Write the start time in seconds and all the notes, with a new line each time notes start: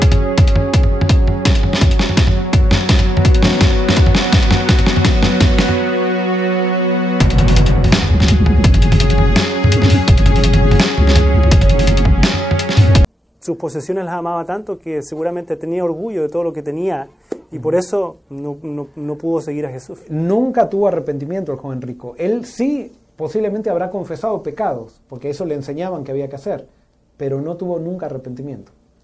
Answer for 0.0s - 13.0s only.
Already playing: F#3 C#4 G#4
0.02 kick, closed hi-hat
0.12 closed hi-hat, mid tom
0.38 kick, closed hi-hat, mid tom
0.48 closed hi-hat
0.56 mid tom
0.73 kick, closed hi-hat
0.83 mid tom
1.01 mid tom
1.09 kick, closed hi-hat
1.27 mid tom
1.45 B3 F#4, kick, snare, closed hi-hat
1.55 closed hi-hat
1.63 mid tom
1.73 snare
1.81 kick, closed hi-hat, mid tom
1.91 closed hi-hat
1.99 snare
2.09 mid tom
2.17 kick, snare, closed hi-hat
2.27 mid tom
2.53 kick, closed hi-hat, mid tom
2.71 snare, mid tom
2.89 kick, snare, closed hi-hat
2.99 closed hi-hat, mid tom
3.17 mid tom
3.25 kick, closed hi-hat
3.34 closed hi-hat
3.42 snare, mid tom
3.45 snare
3.48 snare
3.50 snare
3.53 snare
3.55 snare
3.57 snare
3.59 snare
3.61 kick, snare, closed hi-hat, mid tom
3.89 snare, mid tom
3.97 kick, closed hi-hat
4.06 mid tom
4.15 snare
4.33 kick, snare, closed hi-hat, mid tom
4.42 closed hi-hat
4.51 snare, mid tom
4.69 kick, snare, closed hi-hat
4.79 closed hi-hat, mid tom
4.86 snare
4.96 mid tom
5.05 kick, snare, closed hi-hat
5.23 snare, mid tom
5.41 kick, snare, closed hi-hat, mid tom
5.58 snare
5.69 mid tom
7.20 F#1 F#3 C#4 G#4, kick, closed hi-hat, impact
7.30 closed hi-hat
7.38 closed hi-hat, mid tom
7.48 open hi-hat
7.56 closed hi-hat, mid tom
7.66 closed hi-hat
7.84 mid tom, open hi-hat
7.92 snare, closed hi-hat
8.02 mid tom
8.10 C#2
8.20 snare
8.28 closed hi-hat, mid tom
8.46 C#2, mid tom
8.64 F#1, kick, closed hi-hat
8.74 closed hi-hat, mid tom
8.82 closed hi-hat
8.92 mid tom, open hi-hat
9.00 closed hi-hat
9.10 closed hi-hat
9.18 mid tom
9.36 snare, closed hi-hat, mid tom
9.64 F#2, mid tom
9.72 closed hi-hat
9.82 snare, mid tom
9.90 open hi-hat
10.08 F#1, kick, closed hi-hat, mid tom
10.18 closed hi-hat
10.26 closed hi-hat, mid tom
10.36 open hi-hat
10.44 closed hi-hat
10.53 closed hi-hat, mid tom
10.71 mid tom, open hi-hat
10.80 snare, closed hi-hat
10.97 C#2, mid tom
11.07 snare
11.15 closed hi-hat, mid tom
11.34 C#2
11.43 mid tom
11.51 F#1, kick, closed hi-hat
11.61 closed hi-hat, mid tom
11.69 closed hi-hat
11.79 open hi-hat
11.87 closed hi-hat, mid tom
11.97 closed hi-hat
12.05 kick, mid tom
12.23 snare, closed hi-hat
12.33 mid tom
12.51 mid tom
12.59 closed hi-hat
12.69 snare
12.77 F#2, mid tom, open hi-hat
12.95 F#1, kick, closed hi-hat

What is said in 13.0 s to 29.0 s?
sus posesiones las amaba tanto que seguramente tenía orgullo de todo lo que tenía y por eso no, no, no pudo seguir a Jesús. Nunca tuvo arrepentimiento el joven rico. Él sí posiblemente habrá confesado pecados, porque eso le enseñaban que había que hacer, pero no tuvo nunca arrepentimiento,